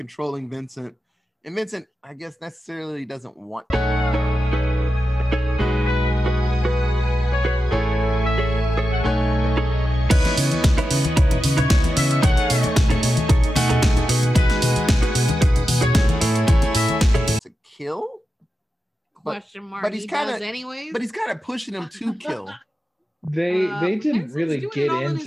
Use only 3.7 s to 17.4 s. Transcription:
Already playing: string machine C#5 D#6
3.73 fingered electric bass B1, grand piano A3 D#4 C#5 G#5, clean electric guitar D#4 G#4 A4 C#5, trumpet section F#5, string machine G#5
4.13 clean electric guitar D#4 G#4 A4 C#5
4.53 clean electric guitar D#4 G#4 A4 B4
5.20 muted clean electric guitar stroke
5.32 clean electric guitar D#4 G#4 A4 C#5
5.59 fingered electric bass B1, grand piano G#3 D#4 F#4 B4, clean electric guitar F#4 G#4 B4, string machine B4 F#5 D#6
5.86 trumpet section B4
6.26 clean electric guitar F#4 G#4 B4
6.65 clean electric guitar F#4 G#4 B4
7.32 trumpet section C#5, muted clean electric guitar stroke
7.45 clean electric guitar F#4 G#4 B4
7.71 fingered electric bass A1, grand piano A3 E4 C#5 G#5, string machine A3 E5 C#6, clean electric guitar G#4 A4 C#5
8.25 trumpet section E5
8.38 clean electric guitar G#4 A4 C#5
8.77 clean electric guitar G#4 A4 C#5
8.92 trumpet section F#5
9.04 fingered electric bass B1, grand piano A3 D#4 C#5 G#5, string machine D#5, trumpet section F#5
9.45 muted clean electric guitar stroke
9.57 clean electric guitar D#4 G#4 A4 C#5
10.10 fingered electric bass C#2, grand piano E3 B3 C#5 D#5, clean electric guitar D#4 E4 B4 C#5, string machine B4 D#5 C#6, trumpet section B4, kick, closed hi-hat, crash, high conga
10.25 snare, closed hi-hat, muted conga
10.37 fingered electric bass C#3, open hi-hat
10.51 muted fingered electric bass stroke, closed hi-hat, high conga
10.64 fingered electric bass C#2, kick, snare, closed hi-hat, muted conga
10.78 clean electric guitar D#4 E4 B4 C#5, closed hi-hat
10.90 fingered electric bass C#3, open hi-hat, muted conga
11.05 closed hi-hat, high conga
11.16 fingered electric bass C#2, clean electric guitar D#4 E4 B4 C#5, kick, closed hi-hat
11.31 closed hi-hat, muted conga, low conga
11.44 fingered electric bass C#3, open hi-hat, high conga
11.57 clean electric guitar D#4 E4 B4 C#5, trumpet section C#5, closed hi-hat, muted conga, low conga
11.70 fingered electric bass C#2, grand piano E3 B3 C#5 D#5, kick, snare, closed hi-hat
11.84 closed hi-hat, high conga
11.97 fingered electric bass C#3, trumpet section E5, open hi-hat, muted conga
12.11 trumpet section E5, closed hi-hat
12.22 fingered electric bass B1, grand piano A3 D#4 C#5 G#5, string machine A3 G#5, clean electric guitar D#4 G#4 A4 C#5, trumpet section F#5, kick, closed hi-hat, muted conga, high conga
12.37 closed hi-hat
12.50 fingered electric bass B2, open hi-hat
12.63 muted fingered electric bass stroke, closed hi-hat, muted conga, high conga
12.76 fingered electric bass B1, kick, snare, closed hi-hat
12.90 clean electric guitar D#4 G#4 A4 C#5, closed hi-hat, muted conga, low conga
13.03 fingered electric bass B2, open hi-hat
13.17 closed hi-hat, high conga
13.29 fingered electric bass B1, clean electric guitar D#4 G#4 A4 C#5, kick, closed hi-hat, muted conga
13.44 closed hi-hat
13.55 fingered electric bass B2, grand piano A3 D#4 F#5 G#5, open hi-hat, muted conga, high conga
13.69 clean electric guitar D#4 G#4 A4 D#5, closed hi-hat, low conga
13.82 fingered electric bass B1, kick, snare, closed hi-hat
13.96 closed hi-hat, muted conga, high conga, low conga
14.09 fingered electric bass B2, clean electric guitar D#4 F#4 G#4 B4, string machine B4 F#5 D#6, open hi-hat
14.23 closed hi-hat, muted conga
14.35 fingered electric bass B1, grand piano G#3 D#4 F#4 B4, trumpet section B4, kick, closed hi-hat, high conga
14.50 snare, closed hi-hat
14.62 fingered electric bass B2, open hi-hat, muted conga
14.76 muted fingered electric bass stroke, closed hi-hat, high conga
14.89 fingered electric bass B1, kick, snare, closed hi-hat, muted conga
15.02 clean electric guitar D#4 F#4 G#4 B4, closed hi-hat
15.15 fingered electric bass B2, open hi-hat
15.29 closed hi-hat, muted conga, high conga
15.41 fingered electric bass B1, clean electric guitar D#4 F#4 G#4 B4, kick, closed hi-hat
15.56 closed hi-hat, muted conga, low conga
15.68 fingered electric bass B2, open hi-hat, high conga
15.81 clean electric guitar D#4 F#4 G#4 C#5, trumpet section C#5, closed hi-hat, low conga
15.94 fingered electric bass B1, grand piano A3 E4 G#4 C#5, kick, snare, closed hi-hat, muted conga
16.09 closed hi-hat, high conga
16.20 fingered electric bass A2, clean electric guitar E4 G#4 A4 C#5, string machine C#5 G#5 E6, open hi-hat, muted conga
16.35 closed hi-hat
16.47 fingered electric bass A1, grand piano A3 E4 C#5 G#5, kick, closed hi-hat, high conga
16.62 closed hi-hat, muted conga
16.75 fingered electric bass A2, trumpet section E5, open hi-hat
16.88 muted fingered electric bass stroke, closed hi-hat, muted conga, high conga
17.01 fingered electric bass A1, kick, snare, closed hi-hat
17.14 clean electric guitar E4 G#4 A4 C#5, closed hi-hat, low conga
17.28 fingered electric bass A2, open hi-hat, muted conga

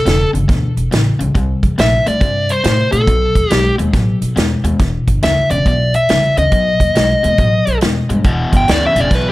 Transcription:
Already playing: lead electric guitar A4
0.06 upright bass E1, overdriven electric guitar E2 C#3, snare, closed hi-hat
0.33 upright bass G1, overdriven electric guitar E2 C#3, closed hi-hat
0.48 upright bass D2, overdriven electric guitar E2 B2, kick, snare, closed hi-hat
0.77 upright bass E1, closed hi-hat
0.91 upright bass A1, overdriven electric guitar E2 C#3, snare, closed hi-hat
1.19 upright bass C2, overdriven electric guitar E2 C#3, closed hi-hat
1.35 upright bass C2, overdriven electric guitar C3 G3, kick, closed hi-hat
1.63 upright bass E2, kick, closed hi-hat
1.78 upright bass A#1, overdriven electric guitar C3 A3, lead electric guitar E5, snare, closed hi-hat
2.06 upright bass C2, overdriven electric guitar C3 A3, lead electric guitar D5, closed hi-hat
2.21 upright bass G2, overdriven electric guitar C3 G3, kick, closed hi-hat
2.49 lead electric guitar C5, closed hi-hat
2.64 upright bass A2, overdriven electric guitar C3 A3, snare, closed hi-hat
2.92 upright bass A#2, overdriven electric guitar C3 A3, lead electric guitar A4, closed hi-hat
3.07 upright bass B1, overdriven electric guitar B2 F#3, kick, closed hi-hat
3.35 upright bass D#2, kick, closed hi-hat
3.50 upright bass B1, overdriven electric guitar B2 G#3, lead electric guitar G4, snare, closed hi-hat
3.78 upright bass D#2, overdriven electric guitar B2 G#3, closed hi-hat
3.93 upright bass A1, overdriven electric guitar B2 F#3, kick, snare, closed hi-hat
4.21 upright bass B1, closed hi-hat
4.36 upright bass E2, overdriven electric guitar B2 G#3, snare, closed hi-hat
4.64 upright bass D#2, overdriven electric guitar B2 G#3, closed hi-hat
4.79 upright bass E1, overdriven electric guitar E2 B2, kick, snare, closed hi-hat
5.07 upright bass G1, kick, closed hi-hat
5.22 upright bass D2, overdriven electric guitar E2 C#3, lead electric guitar E5, snare, closed hi-hat
5.50 upright bass E1, overdriven electric guitar E2 C#3, lead electric guitar D5, closed hi-hat
5.66 upright bass B1, overdriven electric guitar E2 B2, lead electric guitar D5, kick, closed hi-hat
5.94 lead electric guitar E5, closed hi-hat
6.09 upright bass C2, overdriven electric guitar E2 C#3, snare, closed hi-hat
6.37 upright bass D2, overdriven electric guitar E2 C#3, lead electric guitar D#5, closed hi-hat
6.52 upright bass B1, overdriven electric guitar B2 F#3, kick, closed hi-hat
6.80 upright bass D#2, kick, closed hi-hat
6.95 upright bass B1, overdriven electric guitar B2 G#3, snare, closed hi-hat
7.23 upright bass D#2, overdriven electric guitar B2 G#3, closed hi-hat
7.38 upright bass A1, overdriven electric guitar B2 F#3, kick, closed hi-hat
7.67 upright bass B1, closed hi-hat
7.81 upright bass E2, overdriven electric guitar B2 G#3, snare, closed hi-hat
8.09 upright bass G2, overdriven electric guitar B2 G#3, closed hi-hat
8.24 upright bass E1, overdriven electric guitar E2 B2, kick, closed hi-hat
8.52 upright bass G1, kick, closed hi-hat
8.57 lead electric guitar G5
8.68 upright bass D2, overdriven electric guitar E2 C#3, lead electric guitar D5, snare, closed hi-hat
8.87 lead electric guitar E5
8.95 upright bass E1, overdriven electric guitar E2 C#3, closed hi-hat
9.01 lead electric guitar D5
9.10 upright bass B1, overdriven electric guitar E2 B2, kick, snare, closed hi-hat
9.15 lead electric guitar B4

